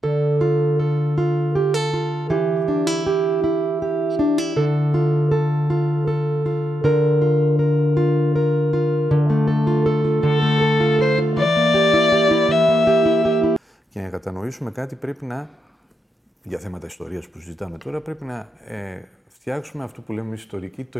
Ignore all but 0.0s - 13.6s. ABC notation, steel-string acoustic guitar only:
X:1
M:6/8
L:1/16
Q:3/8=53
K:Dm
V:1 name="Steel-string acoustic guitar"
[D,A]2 F2 A2 F2 G A F2 | [E,G]2 D E G2 E2 G2 D E | [D,A]2 F2 A2 F2 A2 F2 | [D,B]2 F2 B2 F2 B2 F2 |
D, A, A F A F D, A, A F A F | E, B, G E G E E, B, G E G E |]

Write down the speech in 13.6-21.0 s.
Και να κατανοήσουμε κάτι πρέπει να για θέματα ιστορίας που συζητάμε τώρα, πρέπει να ε, φτιάξουμε αυτό που λέμε ιστορική, το